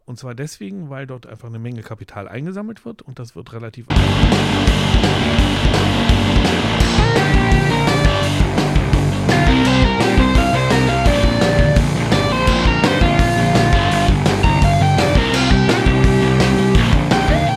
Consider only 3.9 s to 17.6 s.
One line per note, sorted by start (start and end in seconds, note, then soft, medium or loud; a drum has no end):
3.96 4.09 G1 medium
3.96 4.14 G2 loud
3.96 4.14 D3 loud
3.96 4.15 G3 loud
3.96 4.15 A#3 loud
3.96 4.16 D4 loud
3.96 kick loud
3.96 open hi-hat medium
4.14 4.27 G1 medium
4.14 4.32 G2 medium
4.14 4.32 D3 medium
4.14 4.32 G3 medium
4.14 4.33 A#3 medium
4.14 4.34 D4 medium
4.23 kick medium
4.32 4.44 G1 medium
4.32 4.49 G2 medium
4.32 4.49 D3 loud
4.32 4.50 G3 loud
4.32 4.50 A#3 loud
4.32 4.51 D4 loud
4.32 snare loud
4.32 open hi-hat medium
4.49 4.62 G1 medium
4.49 4.66 G2 medium
4.49 4.67 D3 medium
4.49 4.67 G3 loud
4.49 4.68 A#3 medium
4.49 4.69 D4 medium
4.67 4.93 G1 medium
4.67 4.83 G2 loud
4.67 4.83 D3 medium
4.67 4.84 G3 medium
4.67 4.85 A#3 loud
4.67 4.86 D4 loud
4.67 kick loud
4.67 open hi-hat medium
4.84 5.01 G2 medium
4.84 5.02 D3 medium
4.84 5.02 G3 medium
4.84 5.03 A#3 medium
4.84 5.04 D4 loud
4.94 kick medium
5.03 5.16 G1 medium
5.03 5.19 G2 medium
5.03 5.19 D3 medium
5.03 5.19 G3 medium
5.03 5.20 A#3 medium
5.03 5.21 D4 medium
5.03 snare loud
5.03 open hi-hat medium
5.20 5.33 D2 medium
5.20 5.37 G2 medium
5.20 5.37 D3 medium
5.20 5.38 G3 medium
5.20 5.38 A#3 loud
5.20 5.38 D4 medium
5.38 5.51 G1 medium
5.38 5.54 G2 medium
5.38 5.55 D3 medium
5.38 5.55 G3 medium
5.38 5.55 A#3 loud
5.38 5.56 D4 loud
5.38 kick loud
5.38 open hi-hat medium
5.55 5.68 G1 medium
5.55 5.72 G2 medium
5.55 5.73 D3 medium
5.55 5.73 G3 medium
5.55 5.73 A#3 medium
5.55 5.74 D4 medium
5.65 kick medium
5.73 5.99 G1 medium
5.73 5.91 G2 loud
5.73 5.92 D3 loud
5.73 5.92 G3 loud
5.73 5.92 A#3 loud
5.73 5.92 D4 loud
5.73 snare loud
5.73 open hi-hat medium
5.92 6.07 G2 medium
5.92 6.09 D3 medium
5.92 6.08 G3 medium
5.92 6.09 A#3 loud
5.92 6.10 D4 medium
6.09 6.35 G1 loud
6.09 6.26 G2 medium
6.09 6.26 D3 medium
6.09 6.27 G3 medium
6.09 6.27 A#3 medium
6.09 6.27 D4 loud
6.09 kick loud
6.09 open hi-hat medium
6.27 6.44 G2 medium
6.27 6.45 D3 medium
6.27 6.45 G3 medium
6.27 6.45 A#3 loud
6.27 6.46 D4 loud
6.36 kick medium
6.44 6.58 F2 medium
6.44 6.61 G2 medium
6.44 6.62 D3 medium
6.44 6.62 G3 medium
6.44 6.62 A#3 medium
6.44 6.63 D4 medium
6.44 snare loud
6.44 open hi-hat medium
6.62 6.76 A1 medium
6.62 6.79 G2 medium
6.62 6.79 D3 medium
6.62 6.80 G3 medium
6.62 6.80 A#3 medium
6.62 6.80 D4 medium
6.80 7.09 A#1 medium
6.80 6.97 A#2 medium
6.80 6.97 D3 medium
6.80 6.98 F3 medium
6.80 kick loud
6.80 crash loud
6.98 7.15 A#2 medium
6.98 7.15 D3 medium
6.98 7.16 A#4 loud
6.98 kick medium
7.16 7.30 G2 medium
7.16 7.33 A#2 medium
7.16 7.33 D3 loud
7.16 7.68 G4 medium
7.16 snare loud
7.16 open hi-hat medium
7.34 7.48 A#1 medium
7.34 7.50 A#2 medium
7.34 7.51 D3 medium
7.34 kick medium
7.52 7.66 A#1 medium
7.52 7.68 A#2 medium
7.52 7.68 D3 medium
7.52 kick loud
7.52 open hi-hat medium
7.69 7.83 A#1 medium
7.69 7.85 A#2 medium
7.69 7.86 D3 medium
7.69 7.87 A#4 medium
7.87 8.01 A#1 loud
7.87 8.03 A#2 medium
7.87 8.03 D3 medium
7.87 8.05 D5 medium
7.87 snare loud
7.87 open hi-hat medium
8.04 8.19 G1 medium
8.04 8.22 G2 medium
8.04 8.22 D3 loud
8.04 8.22 G3 loud
8.04 8.23 D5 medium
8.04 kick loud
8.22 8.36 G1 medium
8.22 8.39 G2 medium
8.22 8.39 D3 medium
8.22 8.40 G3 loud
8.22 open hi-hat medium
8.40 8.54 G1 medium
8.40 8.56 G2 medium
8.40 8.56 D3 medium
8.40 kick medium
8.57 8.72 G1 medium
8.57 8.74 G2 medium
8.57 8.74 D3 medium
8.57 snare loud
8.57 open hi-hat medium
8.75 8.90 C2 medium
8.75 8.92 G2 medium
8.75 8.92 D3 medium
8.75 kick medium
8.93 9.08 G1 medium
8.93 9.10 G2 medium
8.93 9.10 D3 medium
8.93 kick loud
8.93 open hi-hat medium
9.11 9.25 G1 medium
9.11 9.28 G2 medium
9.11 9.28 D3 medium
9.28 9.43 B1 medium
9.28 9.45 G2 medium
9.28 9.45 D3 medium
9.28 snare loud
9.28 open hi-hat medium
9.33 9.48 F4 loud
9.46 9.61 C2 medium
9.46 9.63 C3 loud
9.46 9.64 G3 medium
9.46 9.64 C4 loud
9.46 9.67 A#4 medium
9.46 kick loud
9.63 9.93 C2 medium
9.63 9.81 C3 medium
9.63 9.81 G3 medium
9.63 9.82 C4 medium
9.63 9.83 C5 medium
9.63 crash loud
9.82 9.99 C3 medium
9.82 9.99 G3 medium
9.82 10.01 A#4 medium
9.82 kick medium
9.99 10.14 A#2 medium
9.99 10.16 C3 medium
9.99 10.16 G3 medium
9.99 snare loud
9.99 open hi-hat medium
10.04 10.19 G4 medium
10.17 10.32 C2 loud
10.17 10.34 C3 medium
10.17 10.34 G3 medium
10.17 10.36 C5 medium
10.17 kick medium
10.35 10.50 C2 medium
10.35 10.52 C3 medium
10.35 10.52 G3 medium
10.35 10.54 F5 medium
10.35 kick loud
10.35 open hi-hat medium
10.53 10.67 C2 medium
10.53 10.69 C3 medium
10.53 10.69 G3 medium
10.53 10.72 C5 medium
10.70 10.86 C2 medium
10.70 10.87 C3 medium
10.70 10.87 G3 medium
10.70 10.89 A#4 loud
10.70 snare loud
10.70 open hi-hat medium
10.89 11.03 C2 medium
10.89 11.05 C3 medium
10.89 11.05 G3 medium
10.89 11.07 F5 medium
11.05 11.20 A#1 medium
11.05 11.23 A#2 medium
11.05 11.22 D3 loud
11.05 11.23 G3 loud
11.05 11.76 D5 loud
11.05 kick loud
11.05 open hi-hat medium
11.23 11.38 A#1 medium
11.23 11.40 A#2 medium
11.23 11.40 D3 medium
11.23 kick medium
11.41 11.56 A#1 medium
11.41 11.58 A#2 medium
11.41 11.58 D3 medium
11.41 snare loud
11.41 open hi-hat medium
11.59 11.73 D#2 loud
11.59 11.75 A#2 medium
11.59 11.76 D3 medium
11.59 kick medium
11.76 11.91 A#1 loud
11.76 11.93 A#2 medium
11.76 11.93 D3 medium
11.76 kick loud
11.76 open hi-hat medium
11.95 12.09 A#1 medium
11.95 12.12 A#2 medium
11.95 12.12 D3 loud
12.12 12.27 G1 medium
12.12 12.28 A#2 medium
12.12 12.29 D3 medium
12.12 12.32 D5 loud
12.12 snare loud
12.12 open hi-hat medium
12.29 12.45 A#1 medium
12.29 12.46 A#2 medium
12.29 12.46 D3 medium
12.29 12.66 C5 medium
12.47 12.77 A#1 medium
12.47 12.64 A#2 medium
12.47 12.64 D3 medium
12.47 12.65 F3 loud
12.47 kick loud
12.47 crash medium
12.65 12.82 A#2 medium
12.65 12.82 D3 medium
12.65 12.86 A#4 medium
12.65 kick medium
12.83 12.98 G2 medium
12.83 13.00 A#2 medium
12.83 13.00 D3 medium
12.83 13.02 C5 medium
12.83 snare loud
12.83 open hi-hat medium
13.01 13.16 A#1 medium
13.01 13.17 A#2 medium
13.01 13.18 D3 medium
13.01 14.05 F4 loud
13.01 kick medium
13.19 13.34 A#1 medium
13.19 13.35 A#2 medium
13.19 13.35 D3 medium
13.19 kick loud
13.19 open hi-hat medium
13.37 13.51 A#1 medium
13.37 13.54 A#2 medium
13.37 13.54 D3 medium
13.55 13.69 A#1 loud
13.55 13.71 A#2 medium
13.55 13.71 D3 medium
13.55 snare loud
13.55 open hi-hat medium
13.73 13.87 G1 medium
13.73 13.89 G2 medium
13.73 13.89 D3 medium
13.73 13.90 G3 loud
13.73 kick loud
13.90 14.05 G1 medium
13.90 14.07 G2 loud
13.90 14.07 D3 medium
13.90 14.08 G3 loud
13.90 open hi-hat medium
14.08 14.23 G1 medium
14.08 14.25 G2 medium
14.08 14.25 D3 medium
14.08 kick loud
14.26 14.41 G1 medium
14.26 14.43 G2 medium
14.26 14.43 D3 medium
14.26 snare loud
14.26 open hi-hat medium
14.44 14.59 C2 medium
14.44 14.61 G2 medium
14.44 14.61 D3 medium
14.44 14.62 A#5 loud
14.44 kick medium
14.62 14.76 G1 loud
14.62 14.78 G2 medium
14.62 14.78 D3 medium
14.62 14.80 F5 loud
14.62 kick loud
14.62 open hi-hat medium
14.79 14.94 G1 loud
14.79 14.96 G2 medium
14.79 14.96 D3 medium
14.79 14.98 G5 loud
14.97 15.11 F1 loud
14.97 15.14 G2 medium
14.97 15.14 D3 medium
14.97 15.16 D5 medium
14.97 snare loud
14.97 open hi-hat medium
15.15 15.30 C2 medium
15.15 15.32 C3 loud
15.15 15.33 G3 loud
15.15 15.33 C4 medium
15.15 15.34 A#4 medium
15.15 kick loud
15.32 15.61 C2 medium
15.32 15.49 C3 loud
15.32 15.49 G3 loud
15.32 15.50 C4 loud
15.32 15.51 F4 medium
15.32 crash loud
15.50 15.66 C3 medium
15.50 15.67 G3 medium
15.50 15.68 G4 medium
15.50 kick medium
15.68 15.83 A#2 medium
15.68 15.85 C3 medium
15.68 15.85 G3 loud
15.68 16.74 G4 loud
15.68 snare loud
15.68 open hi-hat medium
15.86 16.01 C2 loud
15.86 16.02 C3 medium
15.86 16.02 G3 medium
15.86 kick medium
16.04 16.18 C2 medium
16.04 16.20 C3 medium
16.04 16.20 G3 medium
16.04 kick loud
16.04 open hi-hat medium
16.22 16.37 C2 medium
16.22 16.38 C3 medium
16.22 16.38 G3 medium
16.39 16.54 C2 medium
16.39 16.56 C3 medium
16.39 16.57 G3 medium
16.39 snare loud
16.39 open hi-hat medium
16.57 16.71 C2 medium
16.57 16.74 C3 medium
16.57 16.74 G3 medium
16.74 16.89 A#1 medium
16.74 16.91 A#2 medium
16.74 16.91 D3 medium
16.74 16.92 G3 loud
16.74 kick loud
16.74 open hi-hat medium
16.93 17.07 A#1 medium
16.93 17.09 A#2 medium
16.93 17.09 D3 medium
16.93 kick medium
17.11 17.25 A#1 medium
17.11 17.27 A#2 medium
17.11 17.27 D3 medium
17.11 17.29 G5 medium
17.11 snare loud
17.11 open hi-hat medium
17.28 17.43 D#2 medium
17.28 17.45 A#2 medium
17.28 17.45 D3 medium
17.28 17.47 F5 loud
17.28 kick medium
17.46 17.56 A#2 medium
17.46 17.56 D3 medium
17.46 17.56 G5 medium